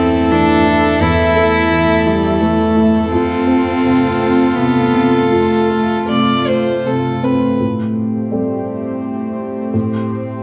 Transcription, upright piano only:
0.00 0.97 E2 medium
0.00 0.17 E3 medium
0.00 0.65 E4 soft
0.31 0.87 E3 medium
0.65 1.22 E4 medium
1.01 3.08 E2 medium
1.36 1.92 A3 medium
1.71 2.27 E3 soft
2.06 2.62 E4 soft
2.41 2.97 E3 medium
2.77 3.12 E4 medium
3.12 5.29 F2 medium
3.47 4.05 C4 soft
3.83 4.41 C3 soft
4.19 4.79 C4 soft
4.56 4.92 C3 soft
4.93 5.56 C3 soft
5.32 7.57 F2 medium
5.70 6.32 A3 soft
6.10 6.71 C3 soft
6.47 7.08 C4 soft
6.85 7.46 C3 soft
7.23 7.61 C4 soft
7.61 8.30 A2 soft
8.32 9.70 G3 soft
8.32 9.70 C4 soft
8.32 9.70 A4 soft
9.74 10.41 A2 soft

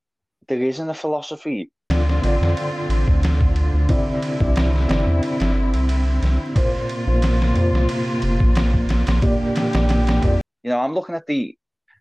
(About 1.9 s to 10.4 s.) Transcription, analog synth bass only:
1.90 2.20 D2 medium
2.23 2.39 A1 medium
2.41 2.55 F2 medium
2.89 3.05 A1 medium
3.08 3.71 D2 loud
3.73 3.87 D2 medium
4.41 4.86 C2 loud
4.89 5.05 G1 medium
5.07 5.21 E2 medium
5.40 5.75 G1 medium
5.73 6.20 C2 medium
6.22 6.38 C2 medium
7.07 7.53 A#1 loud
7.56 7.72 F2 medium
7.73 7.87 C2 medium
8.22 8.38 F1 medium
8.41 9.04 A#1 loud
9.07 9.21 A#1 medium
9.74 10.20 A#1 loud
10.23 10.39 F2 medium

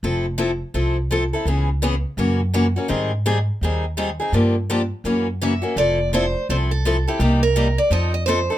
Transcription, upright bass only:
0.03 0.61 F1 medium
0.74 1.32 C2 medium
1.45 2.03 C#2 medium
2.17 2.75 F#2 medium
2.90 3.48 G#2 medium
3.61 4.19 D#2 medium
4.32 4.90 G2 medium
5.04 5.62 F#2 medium
5.76 6.33 F1 medium
6.49 7.06 C2 medium
7.19 7.76 C2 medium
7.90 8.47 F2 medium

